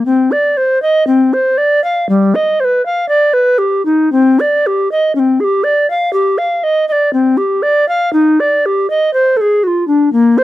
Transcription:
0, 0, Header, 1, 2, 480
1, 0, Start_track
1, 0, Key_signature, -3, "minor"
1, 0, Tempo, 1023891
1, 16, Time_signature, 4, 2, 24, 8
1, 2416, Tempo, 993377
1, 4966, End_track
2, 0, Start_track
2, 0, Title_t, "Recorder"
2, 0, Program_c, 0, 74
2, 26, Note_on_c, 0, 60, 65
2, 148, Note_on_c, 0, 74, 54
2, 155, Note_off_c, 0, 60, 0
2, 268, Note_on_c, 0, 72, 48
2, 276, Note_off_c, 0, 74, 0
2, 381, Note_off_c, 0, 72, 0
2, 386, Note_on_c, 0, 75, 51
2, 498, Note_off_c, 0, 75, 0
2, 502, Note_on_c, 0, 60, 51
2, 625, Note_on_c, 0, 72, 49
2, 632, Note_off_c, 0, 60, 0
2, 739, Note_on_c, 0, 74, 47
2, 746, Note_off_c, 0, 72, 0
2, 857, Note_off_c, 0, 74, 0
2, 863, Note_on_c, 0, 77, 54
2, 976, Note_off_c, 0, 77, 0
2, 981, Note_on_c, 0, 55, 64
2, 1101, Note_on_c, 0, 75, 53
2, 1108, Note_off_c, 0, 55, 0
2, 1220, Note_on_c, 0, 72, 45
2, 1227, Note_off_c, 0, 75, 0
2, 1240, Note_on_c, 0, 71, 49
2, 1245, Note_off_c, 0, 72, 0
2, 1335, Note_off_c, 0, 71, 0
2, 1339, Note_on_c, 0, 77, 53
2, 1444, Note_off_c, 0, 77, 0
2, 1447, Note_on_c, 0, 74, 61
2, 1564, Note_on_c, 0, 71, 53
2, 1571, Note_off_c, 0, 74, 0
2, 1680, Note_on_c, 0, 67, 48
2, 1687, Note_off_c, 0, 71, 0
2, 1804, Note_off_c, 0, 67, 0
2, 1807, Note_on_c, 0, 63, 49
2, 1930, Note_off_c, 0, 63, 0
2, 1933, Note_on_c, 0, 60, 67
2, 2061, Note_on_c, 0, 74, 56
2, 2068, Note_off_c, 0, 60, 0
2, 2187, Note_on_c, 0, 67, 53
2, 2194, Note_off_c, 0, 74, 0
2, 2303, Note_off_c, 0, 67, 0
2, 2305, Note_on_c, 0, 75, 54
2, 2413, Note_off_c, 0, 75, 0
2, 2416, Note_on_c, 0, 61, 50
2, 2435, Note_on_c, 0, 60, 54
2, 2440, Note_off_c, 0, 61, 0
2, 2536, Note_on_c, 0, 68, 49
2, 2543, Note_off_c, 0, 60, 0
2, 2555, Note_on_c, 0, 67, 53
2, 2560, Note_off_c, 0, 68, 0
2, 2650, Note_on_c, 0, 74, 57
2, 2657, Note_off_c, 0, 67, 0
2, 2772, Note_off_c, 0, 74, 0
2, 2778, Note_on_c, 0, 77, 62
2, 2886, Note_off_c, 0, 77, 0
2, 2889, Note_on_c, 0, 67, 60
2, 3009, Note_on_c, 0, 77, 56
2, 3016, Note_off_c, 0, 67, 0
2, 3132, Note_on_c, 0, 75, 59
2, 3140, Note_off_c, 0, 77, 0
2, 3249, Note_off_c, 0, 75, 0
2, 3252, Note_on_c, 0, 75, 55
2, 3270, Note_on_c, 0, 74, 60
2, 3275, Note_off_c, 0, 75, 0
2, 3369, Note_off_c, 0, 74, 0
2, 3372, Note_on_c, 0, 60, 56
2, 3489, Note_on_c, 0, 67, 52
2, 3496, Note_off_c, 0, 60, 0
2, 3610, Note_on_c, 0, 74, 58
2, 3618, Note_off_c, 0, 67, 0
2, 3733, Note_off_c, 0, 74, 0
2, 3736, Note_on_c, 0, 77, 62
2, 3851, Note_off_c, 0, 77, 0
2, 3854, Note_on_c, 0, 63, 71
2, 3985, Note_on_c, 0, 74, 61
2, 3992, Note_off_c, 0, 63, 0
2, 4109, Note_on_c, 0, 67, 57
2, 4117, Note_off_c, 0, 74, 0
2, 4224, Note_off_c, 0, 67, 0
2, 4227, Note_on_c, 0, 75, 59
2, 4337, Note_off_c, 0, 75, 0
2, 4340, Note_on_c, 0, 72, 65
2, 4453, Note_on_c, 0, 69, 53
2, 4460, Note_off_c, 0, 72, 0
2, 4473, Note_on_c, 0, 68, 58
2, 4478, Note_off_c, 0, 69, 0
2, 4581, Note_on_c, 0, 66, 53
2, 4589, Note_off_c, 0, 68, 0
2, 4600, Note_on_c, 0, 65, 58
2, 4605, Note_off_c, 0, 66, 0
2, 4696, Note_off_c, 0, 65, 0
2, 4698, Note_on_c, 0, 62, 54
2, 4815, Note_off_c, 0, 62, 0
2, 4819, Note_on_c, 0, 58, 74
2, 4941, Note_on_c, 0, 72, 61
2, 4948, Note_off_c, 0, 58, 0
2, 4966, Note_off_c, 0, 72, 0
2, 4966, End_track
0, 0, End_of_file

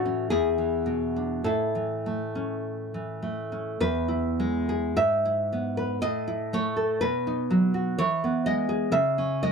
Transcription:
0, 0, Header, 1, 2, 480
1, 0, Start_track
1, 0, Key_signature, 3, "major"
1, 0, Tempo, 1100917
1, 636, Tempo, 1200000
1, 637, Time_signature, 2, 2, 24, 8
1, 1116, Tempo, 1158301
1, 1592, Key_signature, 4, "major"
1, 2076, Tempo, 1056338
1, 2556, Tempo, 991736
1, 3036, Tempo, 966184
1, 4273, End_track
2, 0, Start_track
2, 0, Title_t, "Nylon-string guitar"
2, 0, Program_c, 0, 24
2, 0, Note_on_c, 0, 45, 81
2, 0, Note_on_c, 0, 52, 58
2, 0, Note_on_c, 0, 57, 61
2, 0, Note_on_c, 0, 66, 103
2, 24, Note_on_c, 0, 61, 58
2, 130, Note_off_c, 0, 45, 0
2, 130, Note_off_c, 0, 66, 0
2, 132, Note_on_c, 0, 68, 105
2, 134, Note_off_c, 0, 61, 0
2, 134, Note_on_c, 0, 40, 71
2, 136, Note_on_c, 0, 64, 76
2, 140, Note_off_c, 0, 52, 0
2, 140, Note_off_c, 0, 57, 0
2, 254, Note_on_c, 0, 52, 49
2, 374, Note_on_c, 0, 47, 50
2, 507, Note_on_c, 0, 62, 49
2, 612, Note_off_c, 0, 68, 0
2, 614, Note_off_c, 0, 64, 0
2, 615, Note_off_c, 0, 40, 0
2, 629, Note_on_c, 0, 45, 57
2, 630, Note_on_c, 0, 69, 79
2, 632, Note_off_c, 0, 52, 0
2, 633, Note_off_c, 0, 47, 0
2, 637, Note_off_c, 0, 62, 0
2, 638, Note_on_c, 0, 64, 61
2, 753, Note_on_c, 0, 52, 44
2, 877, Note_on_c, 0, 57, 46
2, 994, Note_on_c, 0, 61, 47
2, 1228, Note_off_c, 0, 52, 0
2, 1233, Note_on_c, 0, 52, 39
2, 1338, Note_off_c, 0, 69, 0
2, 1342, Note_off_c, 0, 64, 0
2, 1345, Note_off_c, 0, 57, 0
2, 1350, Note_on_c, 0, 57, 46
2, 1468, Note_off_c, 0, 61, 0
2, 1473, Note_on_c, 0, 61, 47
2, 1572, Note_off_c, 0, 45, 0
2, 1588, Note_off_c, 0, 57, 0
2, 1590, Note_off_c, 0, 52, 0
2, 1590, Note_off_c, 0, 61, 0
2, 1591, Note_on_c, 0, 40, 77
2, 1593, Note_on_c, 0, 71, 105
2, 1707, Note_on_c, 0, 64, 61
2, 1836, Note_on_c, 0, 56, 70
2, 1957, Note_on_c, 0, 68, 65
2, 2061, Note_off_c, 0, 71, 0
2, 2062, Note_off_c, 0, 40, 0
2, 2072, Note_on_c, 0, 44, 83
2, 2073, Note_on_c, 0, 76, 106
2, 2076, Note_off_c, 0, 64, 0
2, 2077, Note_off_c, 0, 68, 0
2, 2079, Note_off_c, 0, 56, 0
2, 2203, Note_on_c, 0, 64, 59
2, 2326, Note_on_c, 0, 59, 64
2, 2438, Note_on_c, 0, 71, 67
2, 2536, Note_off_c, 0, 76, 0
2, 2539, Note_off_c, 0, 44, 0
2, 2548, Note_off_c, 0, 71, 0
2, 2550, Note_on_c, 0, 75, 112
2, 2553, Note_on_c, 0, 45, 76
2, 2557, Note_off_c, 0, 64, 0
2, 2558, Note_off_c, 0, 59, 0
2, 2674, Note_on_c, 0, 64, 58
2, 2786, Note_off_c, 0, 75, 0
2, 2798, Note_on_c, 0, 57, 66
2, 2801, Note_on_c, 0, 73, 97
2, 2911, Note_on_c, 0, 69, 64
2, 3020, Note_off_c, 0, 45, 0
2, 3027, Note_off_c, 0, 73, 0
2, 3029, Note_on_c, 0, 71, 96
2, 3033, Note_off_c, 0, 69, 0
2, 3033, Note_on_c, 0, 47, 79
2, 3034, Note_off_c, 0, 64, 0
2, 3036, Note_off_c, 0, 57, 0
2, 3158, Note_on_c, 0, 63, 59
2, 3275, Note_on_c, 0, 54, 60
2, 3393, Note_on_c, 0, 66, 65
2, 3498, Note_off_c, 0, 71, 0
2, 3505, Note_off_c, 0, 47, 0
2, 3514, Note_on_c, 0, 73, 116
2, 3516, Note_on_c, 0, 52, 83
2, 3517, Note_off_c, 0, 66, 0
2, 3519, Note_off_c, 0, 54, 0
2, 3521, Note_off_c, 0, 63, 0
2, 3640, Note_on_c, 0, 59, 61
2, 3746, Note_off_c, 0, 73, 0
2, 3749, Note_on_c, 0, 75, 93
2, 3753, Note_on_c, 0, 56, 61
2, 3863, Note_on_c, 0, 68, 64
2, 3974, Note_off_c, 0, 52, 0
2, 3976, Note_on_c, 0, 49, 82
2, 3977, Note_off_c, 0, 75, 0
2, 3979, Note_on_c, 0, 76, 101
2, 3991, Note_off_c, 0, 68, 0
2, 3995, Note_off_c, 0, 56, 0
2, 3998, Note_off_c, 0, 59, 0
2, 4108, Note_on_c, 0, 61, 60
2, 4217, Note_off_c, 0, 76, 0
2, 4230, Note_on_c, 0, 75, 97
2, 4235, Note_on_c, 0, 56, 63
2, 4273, Note_off_c, 0, 49, 0
2, 4273, Note_off_c, 0, 56, 0
2, 4273, Note_off_c, 0, 61, 0
2, 4273, Note_off_c, 0, 75, 0
2, 4273, End_track
0, 0, End_of_file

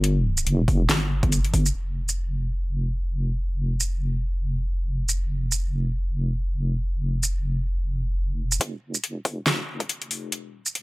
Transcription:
0, 0, Header, 1, 3, 480
1, 0, Start_track
1, 0, Tempo, 428571
1, 41, Time_signature, 4, 2, 24, 8
1, 12120, End_track
2, 0, Start_track
2, 0, Title_t, "Wobble bass"
2, 0, Program_c, 0, 39
2, 0, Note_on_c, 0, 31, 97
2, 506, Note_off_c, 0, 31, 0
2, 521, Note_on_c, 0, 29, 101
2, 985, Note_off_c, 0, 29, 0
2, 1002, Note_on_c, 0, 31, 99
2, 1946, Note_off_c, 0, 31, 0
2, 1961, Note_on_c, 0, 29, 85
2, 9621, Note_off_c, 0, 29, 0
2, 9642, Note_on_c, 0, 29, 94
2, 11065, Note_off_c, 0, 29, 0
2, 11082, Note_on_c, 0, 29, 95
2, 11743, Note_off_c, 0, 29, 0
2, 11743, Note_on_c, 0, 28, 95
2, 12025, Note_off_c, 0, 28, 0
2, 12042, Note_on_c, 0, 27, 93
2, 12120, Note_off_c, 0, 27, 0
2, 12120, End_track
3, 0, Start_track
3, 0, Title_t, "Drums"
3, 43, Note_on_c, 9, 42, 82
3, 155, Note_off_c, 9, 42, 0
3, 419, Note_on_c, 9, 82, 53
3, 522, Note_on_c, 9, 42, 81
3, 531, Note_off_c, 9, 82, 0
3, 634, Note_off_c, 9, 42, 0
3, 762, Note_on_c, 9, 36, 102
3, 763, Note_on_c, 9, 46, 60
3, 874, Note_off_c, 9, 36, 0
3, 875, Note_off_c, 9, 46, 0
3, 1002, Note_on_c, 9, 38, 117
3, 1002, Note_on_c, 9, 42, 83
3, 1114, Note_off_c, 9, 38, 0
3, 1114, Note_off_c, 9, 42, 0
3, 1378, Note_on_c, 9, 36, 100
3, 1378, Note_on_c, 9, 42, 57
3, 1482, Note_off_c, 9, 42, 0
3, 1482, Note_on_c, 9, 42, 80
3, 1482, Note_on_c, 9, 82, 57
3, 1490, Note_off_c, 9, 36, 0
3, 1594, Note_off_c, 9, 42, 0
3, 1594, Note_off_c, 9, 82, 0
3, 1618, Note_on_c, 9, 42, 57
3, 1721, Note_on_c, 9, 36, 56
3, 1721, Note_on_c, 9, 46, 97
3, 1730, Note_off_c, 9, 42, 0
3, 1833, Note_off_c, 9, 36, 0
3, 1833, Note_off_c, 9, 46, 0
3, 1857, Note_on_c, 9, 82, 58
3, 1969, Note_off_c, 9, 82, 0
3, 2337, Note_on_c, 9, 82, 50
3, 2449, Note_off_c, 9, 82, 0
3, 4259, Note_on_c, 9, 82, 49
3, 4371, Note_off_c, 9, 82, 0
3, 5698, Note_on_c, 9, 82, 57
3, 5810, Note_off_c, 9, 82, 0
3, 6178, Note_on_c, 9, 82, 52
3, 6290, Note_off_c, 9, 82, 0
3, 8098, Note_on_c, 9, 82, 54
3, 8210, Note_off_c, 9, 82, 0
3, 9538, Note_on_c, 9, 82, 62
3, 9641, Note_on_c, 9, 36, 108
3, 9641, Note_on_c, 9, 42, 78
3, 9650, Note_off_c, 9, 82, 0
3, 9753, Note_off_c, 9, 36, 0
3, 9753, Note_off_c, 9, 42, 0
3, 10018, Note_on_c, 9, 82, 49
3, 10121, Note_on_c, 9, 42, 77
3, 10130, Note_off_c, 9, 82, 0
3, 10233, Note_off_c, 9, 42, 0
3, 10361, Note_on_c, 9, 36, 105
3, 10361, Note_on_c, 9, 46, 56
3, 10473, Note_off_c, 9, 36, 0
3, 10473, Note_off_c, 9, 46, 0
3, 10601, Note_on_c, 9, 38, 118
3, 10601, Note_on_c, 9, 42, 85
3, 10713, Note_off_c, 9, 38, 0
3, 10713, Note_off_c, 9, 42, 0
3, 10978, Note_on_c, 9, 36, 62
3, 10979, Note_on_c, 9, 42, 54
3, 11081, Note_off_c, 9, 42, 0
3, 11081, Note_on_c, 9, 42, 79
3, 11090, Note_off_c, 9, 36, 0
3, 11193, Note_off_c, 9, 42, 0
3, 11218, Note_on_c, 9, 42, 50
3, 11321, Note_on_c, 9, 46, 87
3, 11330, Note_off_c, 9, 42, 0
3, 11433, Note_off_c, 9, 46, 0
3, 11561, Note_on_c, 9, 42, 78
3, 11673, Note_off_c, 9, 42, 0
3, 11938, Note_on_c, 9, 82, 53
3, 12043, Note_on_c, 9, 42, 72
3, 12050, Note_off_c, 9, 82, 0
3, 12120, Note_off_c, 9, 42, 0
3, 12120, End_track
0, 0, End_of_file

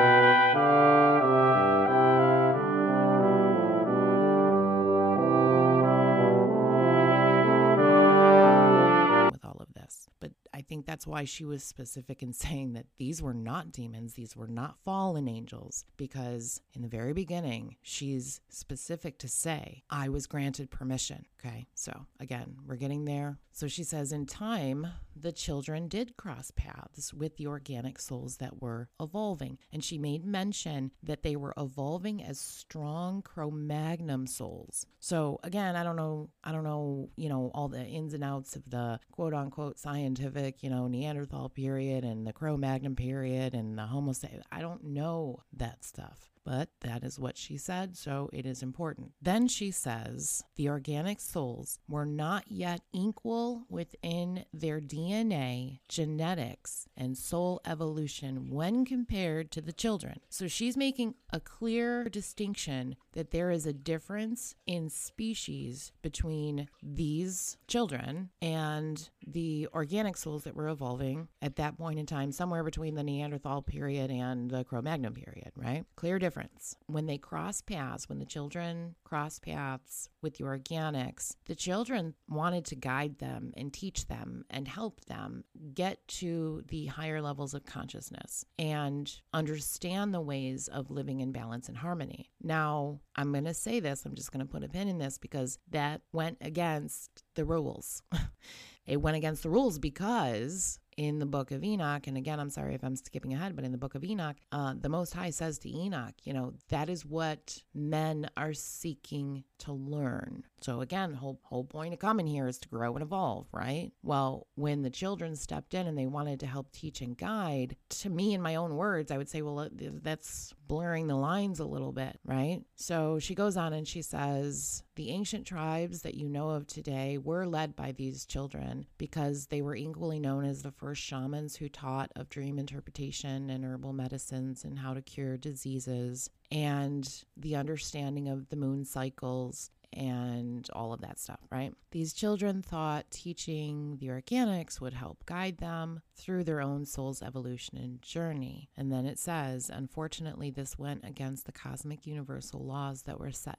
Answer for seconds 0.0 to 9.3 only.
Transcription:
0, 0, Header, 1, 5, 480
1, 0, Start_track
1, 0, Tempo, 655738
1, 1853, Time_signature, 4, 2, 24, 8
1, 6804, End_track
2, 0, Start_track
2, 0, Title_t, "Cornet"
2, 0, Program_c, 0, 56
2, 0, Note_on_c, 0, 79, 81
2, 154, Note_off_c, 0, 79, 0
2, 160, Note_on_c, 0, 79, 85
2, 395, Note_off_c, 0, 79, 0
2, 399, Note_on_c, 0, 77, 79
2, 869, Note_off_c, 0, 77, 0
2, 873, Note_on_c, 0, 76, 81
2, 1363, Note_on_c, 0, 79, 77
2, 1374, Note_off_c, 0, 76, 0
2, 1606, Note_on_c, 0, 77, 66
2, 1617, Note_off_c, 0, 79, 0
2, 1851, Note_off_c, 0, 77, 0
2, 5690, Note_on_c, 0, 74, 86
2, 6136, Note_off_c, 0, 74, 0
2, 6171, Note_on_c, 0, 69, 83
2, 6635, Note_off_c, 0, 69, 0
2, 6648, Note_on_c, 0, 70, 87
2, 6804, Note_off_c, 0, 70, 0
2, 6804, End_track
3, 0, Start_track
3, 0, Title_t, "Trumpet"
3, 0, Program_c, 1, 56
3, 0, Note_on_c, 1, 71, 91
3, 393, Note_off_c, 1, 71, 0
3, 408, Note_on_c, 1, 67, 87
3, 877, Note_off_c, 1, 67, 0
3, 889, Note_on_c, 1, 67, 80
3, 1362, Note_off_c, 1, 67, 0
3, 1379, Note_on_c, 1, 64, 71
3, 1847, Note_off_c, 1, 64, 0
3, 1851, Note_on_c, 1, 62, 66
3, 2343, Note_on_c, 1, 64, 65
3, 2354, Note_off_c, 1, 62, 0
3, 2814, Note_off_c, 1, 64, 0
3, 2818, Note_on_c, 1, 62, 69
3, 3289, Note_off_c, 1, 62, 0
3, 3301, Note_on_c, 1, 67, 62
3, 3770, Note_off_c, 1, 67, 0
3, 3787, Note_on_c, 1, 67, 78
3, 4253, Note_off_c, 1, 67, 0
3, 4268, Note_on_c, 1, 64, 75
3, 4617, Note_off_c, 1, 64, 0
3, 4742, Note_on_c, 1, 64, 81
3, 5672, Note_off_c, 1, 64, 0
3, 5691, Note_on_c, 1, 62, 90
3, 6156, Note_off_c, 1, 62, 0
3, 6164, Note_on_c, 1, 62, 92
3, 6804, Note_off_c, 1, 62, 0
3, 6804, End_track
4, 0, Start_track
4, 0, Title_t, "Trombone"
4, 0, Program_c, 2, 57
4, 1862, Note_on_c, 2, 55, 78
4, 2591, Note_on_c, 2, 53, 68
4, 2602, Note_off_c, 2, 55, 0
4, 2826, Note_off_c, 2, 53, 0
4, 2831, Note_on_c, 2, 55, 79
4, 3530, Note_off_c, 2, 55, 0
4, 3547, Note_on_c, 2, 55, 78
4, 3778, Note_off_c, 2, 55, 0
4, 3782, Note_on_c, 2, 52, 72
4, 4016, Note_off_c, 2, 52, 0
4, 4020, Note_on_c, 2, 53, 77
4, 4254, Note_off_c, 2, 53, 0
4, 4259, Note_on_c, 2, 55, 73
4, 4735, Note_on_c, 2, 57, 78
4, 4746, Note_off_c, 2, 55, 0
4, 4970, Note_off_c, 2, 57, 0
4, 4974, Note_on_c, 2, 53, 76
4, 5205, Note_on_c, 2, 55, 70
4, 5216, Note_off_c, 2, 53, 0
4, 5439, Note_off_c, 2, 55, 0
4, 5443, Note_on_c, 2, 57, 79
4, 5680, Note_off_c, 2, 57, 0
4, 5685, Note_on_c, 2, 55, 107
4, 6413, Note_on_c, 2, 53, 83
4, 6424, Note_off_c, 2, 55, 0
4, 6645, Note_off_c, 2, 53, 0
4, 6649, Note_on_c, 2, 55, 97
4, 6804, Note_off_c, 2, 55, 0
4, 6804, End_track
5, 0, Start_track
5, 0, Title_t, "Euphonium"
5, 0, Program_c, 3, 58
5, 0, Note_on_c, 3, 47, 95
5, 227, Note_off_c, 3, 47, 0
5, 400, Note_on_c, 3, 50, 98
5, 854, Note_off_c, 3, 50, 0
5, 886, Note_on_c, 3, 48, 84
5, 1123, Note_off_c, 3, 48, 0
5, 1128, Note_on_c, 3, 43, 75
5, 1365, Note_off_c, 3, 43, 0
5, 1370, Note_on_c, 3, 48, 90
5, 1844, Note_off_c, 3, 48, 0
5, 1854, Note_on_c, 3, 50, 65
5, 2079, Note_off_c, 3, 50, 0
5, 2096, Note_on_c, 3, 48, 66
5, 2336, Note_on_c, 3, 47, 59
5, 2347, Note_off_c, 3, 48, 0
5, 2576, Note_off_c, 3, 47, 0
5, 2581, Note_on_c, 3, 45, 63
5, 2816, Note_off_c, 3, 45, 0
5, 2825, Note_on_c, 3, 47, 63
5, 3058, Note_off_c, 3, 47, 0
5, 3061, Note_on_c, 3, 50, 60
5, 3302, Note_on_c, 3, 43, 70
5, 3313, Note_off_c, 3, 50, 0
5, 3780, Note_on_c, 3, 48, 84
5, 3791, Note_off_c, 3, 43, 0
5, 4498, Note_off_c, 3, 48, 0
5, 4505, Note_on_c, 3, 47, 84
5, 4733, Note_off_c, 3, 47, 0
5, 4737, Note_on_c, 3, 48, 89
5, 5437, Note_off_c, 3, 48, 0
5, 5452, Note_on_c, 3, 48, 88
5, 5684, Note_off_c, 3, 48, 0
5, 5690, Note_on_c, 3, 50, 80
5, 5920, Note_off_c, 3, 50, 0
5, 5925, Note_on_c, 3, 50, 77
5, 6159, Note_off_c, 3, 50, 0
5, 6166, Note_on_c, 3, 48, 82
5, 6469, Note_off_c, 3, 48, 0
5, 6643, Note_on_c, 3, 46, 69
5, 6804, Note_off_c, 3, 46, 0
5, 6804, End_track
0, 0, End_of_file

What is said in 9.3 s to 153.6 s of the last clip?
with all of this. But I think that's why she was specific in saying that these were not demons, these were not fallen angels, because in the very beginning, she's specific to say, I was granted permission. Okay, so again, we're getting there. So she says, in time, the children did cross paths with the organic souls that were evolving. And she made mention that they were evolving as strong Cro Magnon souls. So again, I don't know, I don't know, you know, all the ins and outs of the quote unquote scientific, you know, Neanderthal period and the Cro Magnon period and the Homo. I don't know that stuff but that is what she said, so it is important. Then she says the organic souls were not yet equal within their DNA, genetics, and soul evolution when compared to the children. So she's making a clear distinction that there is a difference in species between these children and the organic souls that were evolving at that point in time, somewhere between the Neanderthal period and the Cro Magnon period, right? Clear difference difference. When they cross paths, when the children cross paths with the organics, the children wanted to guide them and teach them and help them get to the higher levels of consciousness and understand the ways of living in balance and harmony. Now, I'm going to say this, I'm just going to put a pin in this because that went against the rules. it went against the rules because in the book of Enoch, and again, I'm sorry if I'm skipping ahead, but in the book of Enoch, uh, the Most High says to Enoch, you know, that is what men are seeking to learn. So again, whole whole point of coming here is to grow and evolve, right? Well, when the children stepped in and they wanted to help teach and guide, to me, in my own words, I would say, well, that's blurring the lines a little bit, right? So she goes on and she says, the ancient tribes that you know of today were led by these children because they were equally known as the first shamans who taught of dream interpretation and herbal medicines and how to cure diseases and the understanding of the moon cycles and all of that stuff, right? These children thought teaching the organics would help guide them through their own soul's evolution and journey. And then it says, unfortunately, this went against the cosmic universal laws that were set